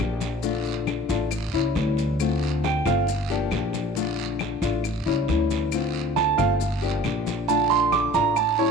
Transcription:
0.00 1.03 A#1 loud
0.00 0.42 F3 medium
0.00 0.43 A#3 medium
0.00 0.42 D4 medium
0.00 0.43 G4 medium
0.20 high conga medium
0.20 short guiro medium
0.20 maracas medium
0.42 1.08 D3 medium
0.42 1.09 A3 medium
0.42 1.09 D4 medium
0.42 1.08 F4 medium
0.42 high conga soft
0.42 long guiro medium
0.42 maracas medium
0.65 high conga soft
0.65 maracas soft
0.87 high conga loud
0.87 short guiro medium
0.87 claves medium
0.87 maracas soft
1.09 1.50 A1 loud
1.09 1.31 A3 medium
1.09 1.31 D4 medium
1.09 1.30 F4 medium
1.09 high conga soft
1.09 short guiro medium
1.09 maracas medium
1.31 muted nylon-string guitar stroke medium
1.31 high conga soft
1.31 long guiro medium
1.31 claves medium
1.31 maracas loud
1.53 1.74 C#2 medium
1.53 1.75 G3 medium
1.53 1.75 C#4 medium
1.53 1.75 E4 medium
1.53 high conga soft
1.53 maracas soft
1.75 2.80 D2 loud
1.75 2.19 E3 medium
1.75 2.19 G3 medium
1.75 2.20 C#4 medium
1.75 2.20 E4 medium
1.75 high conga medium
1.75 short guiro medium
1.75 maracas soft
1.97 short guiro medium
1.97 maracas medium
2.20 2.85 D3 medium
2.20 2.85 A3 medium
2.20 2.85 C4 medium
2.20 2.85 F4 medium
2.20 high conga soft
2.20 long guiro medium
2.20 claves medium
2.20 maracas medium
2.42 high conga soft
2.42 maracas soft
2.64 2.86 G5 medium
2.64 high conga loud
2.64 short guiro medium
2.64 maracas soft
2.85 3.48 G1 medium
2.85 3.08 A3 medium
2.85 3.07 C4 medium
2.85 3.07 F4 medium
2.85 3.08 F5 medium
2.85 high conga loud
2.85 low conga medium
2.85 short guiro medium
2.85 claves medium
2.85 maracas medium
3.07 muted nylon-string guitar stroke medium
3.07 high conga soft
3.07 long guiro medium
3.07 maracas loud
3.30 3.51 F3 medium
3.30 3.52 A#3 medium
3.30 3.51 D4 medium
3.30 3.51 G4 medium
3.30 high conga soft
3.30 maracas soft
3.51 4.56 A#1 medium
3.51 3.95 F3 medium
3.51 3.96 A#3 medium
3.51 3.95 D4 medium
3.51 3.96 G4 medium
3.51 high conga medium
3.51 short guiro medium
3.51 claves medium
3.51 maracas soft
3.73 high conga medium
3.73 short guiro medium
3.73 maracas medium
3.95 4.61 D3 medium
3.95 4.61 A3 medium
3.95 4.62 D4 medium
3.95 4.61 F4 medium
3.95 high conga soft
3.95 long guiro medium
3.95 maracas loud
4.18 high conga soft
4.18 maracas soft
4.39 high conga medium
4.39 short guiro medium
4.39 claves medium
4.39 maracas soft
4.62 5.03 A1 medium
4.62 4.84 A3 medium
4.62 4.84 D4 medium
4.62 4.83 F4 medium
4.62 high conga soft
4.62 short guiro medium
4.62 maracas medium
4.84 muted nylon-string guitar stroke medium
4.84 high conga soft
4.84 long guiro medium
4.84 claves medium
4.84 maracas loud
5.06 5.27 C#2 medium
5.06 5.28 G3 medium
5.06 5.28 C#4 medium
5.06 5.27 E4 medium
5.06 high conga soft
5.06 maracas soft
5.28 6.32 D2 medium
5.28 5.71 E3 medium
5.28 5.72 G3 medium
5.28 5.72 C#4 medium
5.28 5.72 E4 medium
5.28 high conga medium
5.28 short guiro medium
5.28 maracas soft
5.51 high conga medium
5.51 short guiro medium
5.51 maracas medium
5.72 6.38 D3 medium
5.72 6.38 A3 medium
5.72 6.37 C4 medium
5.72 6.36 F4 medium
5.72 high conga soft
5.72 long guiro medium
5.72 claves medium
5.72 maracas medium
5.94 high conga soft
5.94 maracas soft
6.16 6.38 A5 loud
6.16 high conga medium
6.16 short guiro medium
6.16 maracas soft
6.38 7.00 G1 medium
6.38 6.60 A3 medium
6.38 6.60 C4 medium
6.38 6.59 F4 medium
6.38 6.51 F5 medium
6.38 high conga medium
6.38 low conga medium
6.38 short guiro medium
6.38 claves medium
6.38 maracas medium
6.60 muted nylon-string guitar stroke medium
6.60 high conga soft
6.60 long guiro medium
6.60 maracas loud
6.82 7.03 F3 medium
6.82 7.03 A#3 medium
6.82 7.04 D4 medium
6.82 7.03 G4 medium
6.82 high conga soft
6.82 maracas soft
7.04 8.08 A#1 loud
7.04 7.47 F3 medium
7.04 7.48 A#3 medium
7.04 7.48 D4 medium
7.04 7.48 G4 medium
7.04 high conga medium
7.04 short guiro medium
7.04 claves medium
7.04 maracas soft
7.27 high conga medium
7.27 short guiro medium
7.27 maracas medium
7.48 8.13 D3 medium
7.48 8.14 A3 medium
7.48 8.14 D4 medium
7.48 8.13 F4 medium
7.48 7.70 A5 medium
7.48 high conga soft
7.48 long guiro medium
7.48 maracas medium
7.70 7.92 C6 loud
7.70 high conga soft
7.70 maracas soft
7.92 8.14 D6 loud
7.92 high conga loud
7.92 short guiro medium
7.92 claves medium
7.92 maracas soft
8.14 8.70 A1 medium
8.14 8.37 A3 medium
8.14 8.36 D4 medium
8.14 8.36 F4 medium
8.14 8.36 A#5 loud
8.14 high conga soft
8.14 short guiro medium
8.14 maracas medium
8.36 8.58 A5 medium
8.36 muted nylon-string guitar stroke medium
8.36 high conga soft
8.36 long guiro medium
8.36 claves medium
8.36 maracas medium
8.59 8.70 G3 medium
8.59 8.70 C#4 medium
8.59 8.70 E4 medium
8.59 8.70 C#5 medium
8.59 high conga soft
8.59 maracas soft

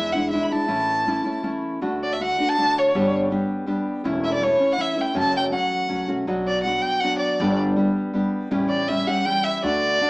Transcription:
0.00 0.43 E2 medium
0.00 0.13 E3 soft
0.00 0.14 G#3 soft
0.00 0.14 D4 medium
0.00 0.13 E4 soft
0.00 0.14 E5 medium
0.12 0.31 E3 soft
0.12 0.32 G#3 soft
0.12 0.32 D4 soft
0.12 0.32 E4 soft
0.12 0.30 F#5 medium
0.30 0.51 E3 soft
0.30 0.51 G#3 medium
0.30 0.50 D4 medium
0.30 0.50 E4 medium
0.30 0.45 E5 medium
0.43 0.53 B5 medium
0.51 0.67 E3 soft
0.51 0.68 G#3 soft
0.51 0.68 D4 soft
0.51 0.67 E4 soft
0.51 1.44 A5 medium
0.68 1.17 A1 medium
0.68 1.05 A2 medium
0.68 1.05 E3 medium
0.68 1.06 A3 medium
0.68 1.06 C#4 medium
0.68 1.06 E4 medium
1.06 1.25 E3 soft
1.06 1.25 A3 soft
1.06 1.24 C#4 medium
1.06 1.23 E4 medium
1.24 1.42 A3 soft
1.24 1.43 C#4 soft
1.24 1.43 E4 soft
1.43 1.81 E3 soft
1.43 1.81 A3 medium
1.43 1.82 C#4 medium
1.43 1.82 E4 medium
1.81 2.31 D2 medium
1.81 2.19 D3 medium
1.81 2.19 A3 medium
1.81 2.19 D4 medium
1.81 2.20 F#4 medium
2.03 2.14 D5 medium
2.13 2.23 E5 medium
2.20 2.39 D3 soft
2.20 2.39 A3 soft
2.20 2.38 D4 soft
2.20 2.37 F#4 medium
2.20 2.51 F#5 medium
2.38 2.57 A3 soft
2.38 2.57 D4 soft
2.38 2.57 F#4 soft
2.49 2.80 A5 loud
2.58 2.94 D3 soft
2.58 2.95 A3 soft
2.58 2.94 D4 medium
2.58 2.96 F#4 medium
2.78 3.15 C#5 medium
2.94 3.43 G1 loud
2.94 3.31 G2 medium
2.94 3.32 D3 medium
2.94 3.29 G3 medium
2.94 3.29 B3 medium
2.94 3.30 D4 medium
2.94 3.31 G4 medium
3.30 3.65 G3 soft
3.30 3.66 B3 medium
3.30 3.66 D4 medium
3.30 3.67 G4 medium
3.66 4.04 G3 medium
3.66 4.05 B3 medium
3.66 4.05 D4 medium
3.66 4.05 G4 medium
4.04 4.53 E1 loud
4.04 4.40 E3 medium
4.04 4.40 A3 medium
4.04 4.40 C#4 medium
4.04 4.41 E4 medium
4.24 4.32 E5 medium
4.34 4.45 D5 medium
4.41 4.60 E3 medium
4.41 4.60 A3 medium
4.41 4.59 C#4 medium
4.41 4.58 E4 soft
4.41 4.74 C#5 medium
4.59 4.77 A3 soft
4.59 4.77 C#4 soft
4.59 4.78 E4 soft
4.72 4.82 F#5 loud
4.77 4.97 E3 medium
4.77 4.96 A3 soft
4.77 4.96 C#4 medium
4.77 4.95 E4 medium
4.77 5.02 E5 medium
4.96 5.14 A3 soft
4.96 5.14 C#4 soft
4.96 5.15 E4 soft
5.01 5.17 G5 medium
5.14 5.53 F#1 loud
5.14 5.52 F#2 medium
5.14 5.52 C#3 medium
5.14 5.50 F#3 medium
5.14 5.51 A3 medium
5.14 5.51 C#4 medium
5.14 5.51 F#4 medium
5.19 5.35 A5 loud
5.37 5.45 G5 medium
5.51 5.88 F#3 soft
5.51 5.88 A3 soft
5.51 5.88 C#4 medium
5.51 5.89 F#4 soft
5.51 6.06 F#5 medium
5.73 5.89 E2 medium
5.89 6.08 C#2 medium
5.89 6.08 F#3 medium
5.89 6.08 A3 medium
5.89 6.07 C#4 medium
5.89 6.07 F#4 soft
6.08 6.26 B1 medium
6.08 6.27 F#3 soft
6.08 6.27 A3 soft
6.08 6.28 C#4 soft
6.08 6.27 F#4 medium
6.27 6.76 B1 medium
6.27 6.65 B2 medium
6.27 6.64 F#3 medium
6.27 6.65 B3 medium
6.27 6.65 D4 medium
6.27 6.65 F#4 medium
6.47 6.63 D5 medium
6.63 7.02 F#3 soft
6.63 7.02 B3 soft
6.63 7.03 D4 soft
6.63 7.03 F#4 medium
6.63 6.83 F#5 medium
6.81 7.01 G5 medium
7.00 7.40 F#3 medium
7.00 7.40 B3 medium
7.00 7.40 D4 medium
7.00 7.18 F#5 medium
7.04 7.41 F#4 medium
7.18 7.55 D5 medium
7.40 7.88 G1 loud
7.40 7.77 G2 medium
7.40 7.78 D3 medium
7.40 7.75 G3 medium
7.40 7.76 B3 medium
7.40 7.77 D4 medium
7.40 7.77 G4 medium
7.76 8.12 G3 medium
7.76 8.13 B3 medium
7.76 8.13 D4 medium
7.76 8.14 G4 medium
8.13 8.50 G3 medium
8.13 8.51 B3 medium
8.13 8.51 D4 medium
8.13 8.51 G4 medium
8.51 9.00 A1 loud
8.51 8.88 A2 medium
8.51 8.87 E3 medium
8.51 8.88 G3 medium
8.51 8.89 C#4 medium
8.51 8.89 G4 medium
8.69 8.90 D5 medium
8.89 9.08 E3 soft
8.89 9.08 G3 soft
8.89 9.07 C#4 medium
8.89 9.06 G4 soft
8.89 9.09 E5 medium
9.07 9.25 G3 soft
9.07 9.26 C#4 soft
9.07 9.26 G4 soft
9.07 9.27 F#5 medium
9.25 9.62 E3 soft
9.25 9.63 G3 medium
9.25 9.63 C#4 medium
9.25 9.63 G4 medium
9.25 9.45 G5 medium
9.44 9.62 E5 medium
9.63 10.09 D2 loud
9.63 9.99 D3 medium
9.63 10.00 A3 medium
9.63 10.01 D4 medium
9.63 10.01 F#4 medium
9.63 10.09 D5 medium
10.01 10.09 D3 medium
10.01 10.09 A3 medium
10.01 10.09 D4 soft
10.01 10.09 F#4 medium

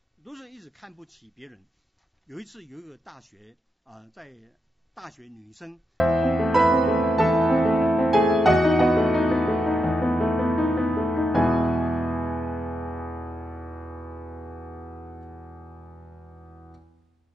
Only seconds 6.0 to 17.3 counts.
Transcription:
6.00 7.14 E2 medium
6.00 6.51 C5 medium
6.00 6.54 E5 medium
6.07 6.33 E4 soft
6.23 6.49 C4 soft
6.39 6.65 A3 soft
6.54 6.81 E4 soft
6.54 7.14 B4 medium
6.54 7.14 E5 medium
6.54 7.18 B5 medium
6.72 6.97 C4 soft
6.88 7.12 A3 soft
7.03 7.28 E4 soft
7.18 7.44 E3 soft
7.18 8.10 A4 medium
7.18 8.10 E5 soft
7.18 8.13 A5 medium
7.34 7.59 E4 soft
7.50 7.75 C4 soft
7.65 7.91 A3 soft
7.82 8.07 E4 medium
7.98 8.24 C4 soft
8.13 8.40 A3 medium
8.13 8.44 G#4 medium
8.13 8.46 G#5 medium
8.30 8.46 E4 soft
8.46 9.80 E2 medium
8.46 8.77 F#4 medium
8.46 8.77 D#5 medium
8.46 8.78 F#5 medium
8.64 8.90 D#4 medium
8.79 9.07 B3 soft
8.79 10.93 F#4 soft
8.79 10.93 D#5 soft
8.79 10.97 F#5 medium
8.97 9.24 A3 soft
9.14 9.42 D#4 medium
9.31 9.59 B3 soft
9.48 9.76 A3 soft
9.66 9.95 D#4 soft
9.84 11.32 E2 soft
10.02 10.31 B3 soft
10.20 10.50 A3 soft
10.39 10.70 B3 soft
10.58 10.89 D#4 soft
10.77 11.09 B3 soft
10.97 11.28 A3 soft
11.17 11.36 D#4 soft
11.34 15.17 E2 soft
11.34 15.17 B2 soft
11.34 15.18 G#3 soft
11.34 15.18 B3 soft
11.34 15.18 E4 soft
11.34 15.18 G#4 soft
11.34 15.18 G#5 soft

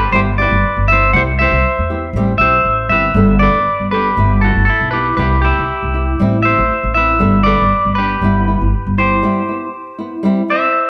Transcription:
0.00 0.12 G4 medium
0.00 0.12 B4 medium
0.12 0.48 G1 medium
0.12 0.29 G3 medium
0.12 0.29 B3 medium
0.12 0.29 E4 medium
0.12 0.22 G4 medium
0.12 0.30 G4 medium
0.12 0.19 C5 medium
0.38 0.56 B3 soft
0.38 0.55 E4 soft
0.38 0.54 G4 soft
0.38 0.87 B4 medium
0.38 0.85 D5 medium
0.51 0.62 G1 medium
0.76 1.10 G1 medium
0.88 1.06 E4 soft
0.88 1.12 E5 medium
0.88 muted nylon-string guitar stroke soft
0.92 1.06 B3 soft
0.92 1.14 C5 medium
1.13 1.49 C2 medium
1.13 1.30 G3 medium
1.13 1.31 E4 medium
1.13 1.31 G4 medium
1.13 1.23 C5 medium
1.13 1.20 F#5 medium
1.13 muted nylon-string guitar stroke medium
1.39 1.56 E4 soft
1.39 1.56 G4 soft
1.39 2.38 C5 medium
1.39 2.37 E5 medium
1.43 1.57 B3 soft
1.52 1.63 C2 medium
1.78 2.12 E2 medium
1.90 2.07 B3 soft
1.90 2.06 E4 soft
1.90 2.06 G4 soft
2.13 2.37 A1 medium
2.13 2.31 G3 medium
2.13 2.31 C4 medium
2.13 2.32 G4 medium
2.13 muted nylon-string guitar stroke medium
2.38 2.62 B1 medium
2.38 2.57 G4 soft
2.38 2.88 C5 medium
2.38 2.88 E5 medium
2.42 2.58 C4 soft
2.42 2.57 E4 soft
2.64 2.88 A1 medium
2.89 3.13 G1 medium
2.89 3.08 E4 soft
2.89 3.07 G4 soft
2.89 3.38 B4 medium
2.89 3.39 E5 medium
2.95 3.09 C4 soft
3.14 3.51 G1 loud
3.14 3.32 G3 medium
3.14 3.32 B3 medium
3.14 3.32 D4 medium
3.14 3.32 A4 medium
3.39 3.58 A4 soft
3.39 3.89 B4 medium
3.39 3.87 D5 medium
3.44 3.59 B3 soft
3.44 3.59 D4 soft
3.54 3.65 G1 medium
3.80 4.14 G1 medium
3.91 4.09 D4 soft
3.91 4.40 G4 medium
3.91 4.08 A4 soft
3.91 4.41 B4 medium
3.96 4.10 B3 soft
4.17 4.53 G1 medium
4.17 4.33 G3 medium
4.17 4.34 E4 medium
4.17 muted nylon-string guitar stroke medium
4.41 4.59 E4 soft
4.41 4.67 F#4 medium
4.41 4.64 A4 medium
4.46 4.60 B3 soft
4.55 4.67 G1 medium
4.65 4.90 A4 medium
4.70 4.92 E4 medium
4.80 5.15 B1 medium
4.91 5.09 E4 soft
4.91 5.17 G4 medium
4.91 5.16 B4 medium
4.96 5.11 B3 soft
5.17 5.54 C2 medium
5.17 5.34 G3 medium
5.17 5.35 B3 medium
5.17 5.35 E4 medium
5.17 5.40 G4 medium
5.17 5.41 B4 medium
5.42 6.41 E4 medium
5.42 5.60 E4 soft
5.42 6.40 G4 medium
5.48 5.62 B3 soft
5.58 5.68 C2 medium
5.83 6.17 C2 medium
5.94 6.11 B3 soft
5.94 6.10 E4 soft
6.19 6.56 A1 medium
6.19 6.36 G3 medium
6.19 6.36 C4 medium
6.19 6.37 E4 medium
6.43 6.62 C4 soft
6.43 6.61 E4 soft
6.43 6.92 C5 medium
6.43 6.91 E5 medium
6.58 6.69 A1 medium
6.83 7.17 A1 medium
6.94 7.13 C4 soft
6.94 7.11 E4 soft
6.94 7.44 B4 medium
6.94 7.42 E5 medium
7.19 7.56 G1 loud
7.19 7.36 G3 medium
7.19 7.36 B3 medium
7.19 7.37 D4 medium
7.19 7.37 A4 medium
7.43 7.62 A4 soft
7.43 7.93 B4 medium
7.43 7.95 D5 medium
7.48 7.63 B3 soft
7.48 7.63 D4 soft
7.60 7.71 G1 medium
7.85 8.19 G1 medium
7.95 8.14 D4 soft
7.95 8.95 G4 medium
7.95 8.98 B4 medium
8.00 8.15 B3 soft
8.22 8.57 G1 medium
8.22 8.38 G3 medium
8.22 8.39 B3 medium
8.22 8.39 E4 medium
8.48 8.65 B3 soft
8.48 8.64 E4 soft
8.61 8.72 G1 medium
8.87 9.20 G1 medium
8.98 9.15 B3 soft
8.98 9.14 E4 soft
8.98 10.47 G4 medium
8.98 10.46 C5 medium
9.23 9.39 G3 medium
9.23 9.40 B3 medium
9.23 9.40 E4 medium
9.49 9.66 B3 soft
9.49 9.65 E4 soft
9.98 10.16 B3 soft
9.98 10.15 E4 medium
10.23 10.40 G3 medium
10.23 10.41 C4 medium
10.23 10.41 E4 medium
10.48 10.66 C4 soft
10.48 10.89 C5 medium
10.48 10.89 E5 medium
10.48 muted nylon-string guitar stroke soft

